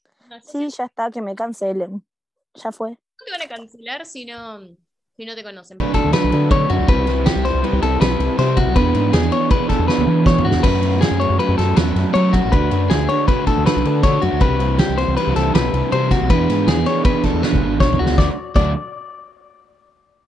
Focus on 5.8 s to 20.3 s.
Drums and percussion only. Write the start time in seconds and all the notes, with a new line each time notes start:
5.94 kick, ride
6.13 snare, ride
6.32 ride
6.51 kick, ride
6.70 ride
6.88 kick, ride
7.07 snare, ride
7.26 snare, ride
7.45 snare, ride
7.64 ride
7.82 ride
8.01 snare, ride
8.20 ride
8.39 snare, ride
8.57 kick, ride
8.76 kick, ride
8.95 ride
9.13 snare, ride
9.32 ride
9.50 kick, ride
9.69 kick, snare, ride
9.89 snare
10.01 high tom
10.26 kick, snare
10.38 floor tom
10.51 snare
10.64 kick, crash, ride
10.83 ride
11.02 snare, ride
11.21 ride
11.40 ride
11.59 snare, ride
11.77 snare, ride
11.96 snare, ride
12.15 ride
12.34 kick, ride
12.53 kick, ride
12.71 ride
12.90 snare, ride
13.09 ride
13.28 kick, ride
13.47 kick, ride
13.66 snare, ride
13.85 ride
14.03 kick, snare, ride
14.22 ride
14.40 kick, ride
14.60 ride
14.78 snare, ride
14.98 snare, ride
15.17 ride
15.36 snare, ride
15.55 snare, ride
15.74 ride
15.92 ride
16.11 kick, snare, ride
16.30 kick, ride
16.50 snare, ride
16.68 snare, ride
16.86 snare, ride
17.05 kick, ride
17.24 kick, snare, ride
17.43 snare
17.55 kick
17.80 kick, snare
17.93 floor tom
18.06 snare
18.18 kick, snare
18.56 kick, crash